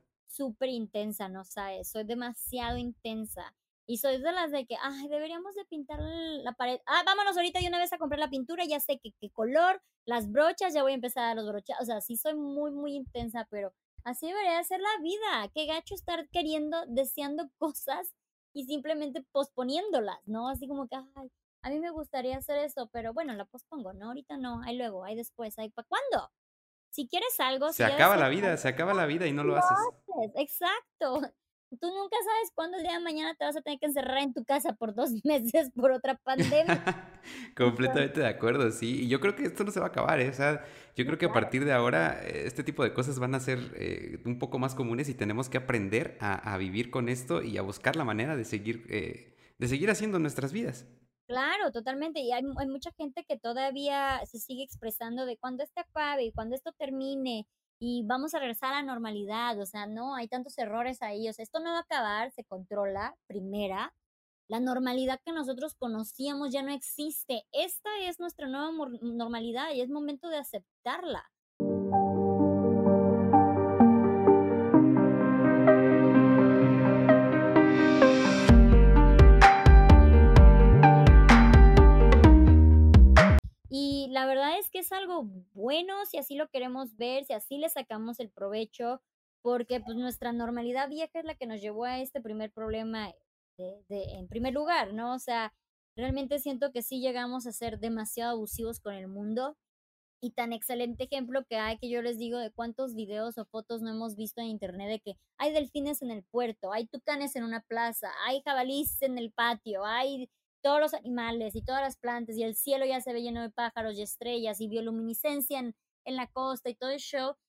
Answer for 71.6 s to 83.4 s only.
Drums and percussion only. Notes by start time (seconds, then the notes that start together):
78.49 kick
79.19 kick
79.43 clap
79.66 kick
79.90 kick
80.36 kick
81.07 kick, cross-stick
81.30 clap
81.54 kick
81.77 kick
82.12 cross-stick
82.24 kick
82.94 kick
83.18 clap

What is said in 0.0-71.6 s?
Súper intensa, no sabes, soy demasiado intensa. Y soy de las de que, ay, deberíamos de pintar la pared. Ah, vámonos ahorita de una vez a comprar la pintura, ya sé qué color, las brochas, ya voy a empezar a los brochas. O sea, sí soy muy, muy intensa, pero Así debería ser la vida. Qué gacho estar queriendo, deseando cosas y simplemente posponiéndolas, ¿no? Así como que, ay, a mí me gustaría hacer eso, pero bueno, la pospongo, ¿no? Ahorita no, ahí luego, ahí después, ahí para cuándo. Si quieres algo... Se acaba la vida, se acaba la vida y no lo haces. Exacto. Tú nunca sabes cuándo el día de mañana te vas a tener que encerrar en tu casa por dos meses por otra pandemia. Completamente de acuerdo, sí. Y yo creo que esto no se va a acabar, ¿eh? O sea, yo creo que a partir de ahora eh, este tipo de cosas van a ser eh, un poco más comunes y tenemos que aprender a, vivir con esto y a buscar la manera de seguir, eh, de seguir haciendo nuestras vidas. Claro, totalmente. Y hay, hay, mucha gente que todavía se sigue expresando de cuando esto acabe y cuando esto termine y vamos a regresar a la normalidad. O sea, no, hay tantos errores ahí. O sea, esto no va a acabar, se controla, primera. La normalidad que nosotros conocíamos ya no existe. Esta es nuestra nueva normalidad y es momento de aceptarla.